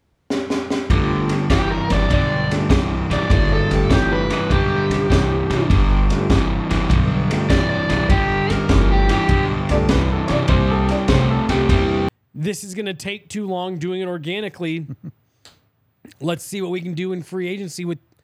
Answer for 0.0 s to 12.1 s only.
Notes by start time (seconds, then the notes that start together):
0.30 snare
0.50 snare
0.70 snare
0.90 G1 G2 D3 A3 B3 D4 F4 G4, kick, ride
1.29 snare, ride
1.50 G1 G2 E3 G4, kick, snare, ride
1.71 A#4
1.90 G1 G2 E3 D5, snare, ride
2.10 B1 G2 D3 D5, kick, ride
2.50 A3 B3 D4 F4 A4, snare, ride
2.69 B1 G2 E3, kick, snare, ride
3.10 B1 G2 E3 D5, snare, ride
3.30 G1 G2 D3 G#3 A#3 C#4 E4 F#4, kick, ride
3.53 A4
3.70 G1 A3 B3 D4 F4 G4, snare, ride
3.90 G1 G2 E3 G4, kick, snare, ride
4.12 B4
4.30 G2 E3, snare, ride
4.50 B1 G2 D3 G4, kick, ride
4.90 B1, snare, ride
5.10 C2 G2 E3, kick, snare, ride
5.50 C2 G2 E3, snare, ride
5.70 G1 G2 D3, kick, snare, ride
6.10 A3 B3 D4 F4 G4, snare, ride
6.30 G1 G2 E3, kick, snare, ride
6.69 G1 G2 E3, snare, ride
6.89 B1 G2 D3, kick, ride
7.30 A3 B3 D4 F4 G4, snare, ride
7.50 B1 G2 E3 D5, kick, snare, ride
7.70 D5
7.89 B1 G2 E3, snare, ride
8.09 G1 G2 D3 G4, kick, ride
8.50 G1 A#4, snare, ride
8.69 G1 G2 E3 A3 B3 D4 F4 G4, kick, snare, ride
8.92 G4
9.09 G2 E3 G4, snare, ride
9.29 B1 G2 D3, kick, ride
9.69 B1 A3 B3 D4 F4 A4 D5, snare, ride
9.89 C2 G2 E3 B4, kick, snare, ride
10.12 A4
10.27 C2 G2 E3 C#5, snare, ride
10.32 D5
10.48 C2 C3 G3 A#3 C4 D4 E4 G4 C5, kick, ride
10.71 A4
10.88 D5, snare, ride
11.08 C2 C3 A3 C5, kick, snare, ride
11.30 A4
11.49 C2 C3 A3 G4, snare, ride
11.69 E2 C3 G3 A#3 C4 D4 E4 G4, kick, snare, ride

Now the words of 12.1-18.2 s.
this is going to take too long doing it organically. Let's see what we can do in free agency with